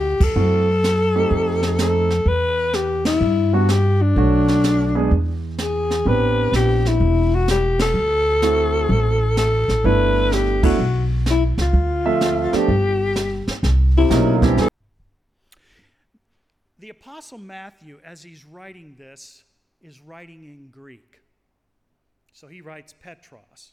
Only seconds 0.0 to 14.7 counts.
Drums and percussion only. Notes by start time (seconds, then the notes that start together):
0.21 kick, ride
0.36 brush sweep
0.84 snare, hi-hat pedal
1.31 brush sweep, kick
1.63 snare
1.79 snare, hi-hat pedal
2.10 snare
2.26 brush sweep, kick
2.73 snare, hi-hat pedal
3.05 snare, ride
3.21 brush sweep
3.69 snare, hi-hat pedal
4.16 brush sweep, kick
4.48 snare
4.64 snare, hi-hat pedal
5.11 brush sweep, kick
5.58 snare, hi-hat pedal
5.91 snare
6.06 brush sweep, kick
6.53 snare, hi-hat pedal
6.85 snare
7.00 brush sweep, kick
7.48 snare, hi-hat pedal
7.79 snare, ride
7.95 brush sweep
8.42 snare, hi-hat pedal
8.90 brush sweep, kick
9.37 snare, hi-hat pedal
9.69 snare
9.84 brush sweep, kick
10.32 snare, hi-hat pedal
10.63 kick, ride
10.79 brush sweep
11.26 snare, hi-hat pedal
11.58 snare
11.73 brush sweep, kick
12.21 snare, hi-hat pedal
12.53 snare
12.68 brush sweep, kick
13.16 snare, hi-hat pedal
13.48 snare
13.63 brush sweep, kick, snare
14.10 kick, snare, hi-hat pedal
14.42 kick, snare
14.58 brush sweep, kick, snare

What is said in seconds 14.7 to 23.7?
The Apostle Matthew, as he's writing this, is writing in Greek. So he writes Petros.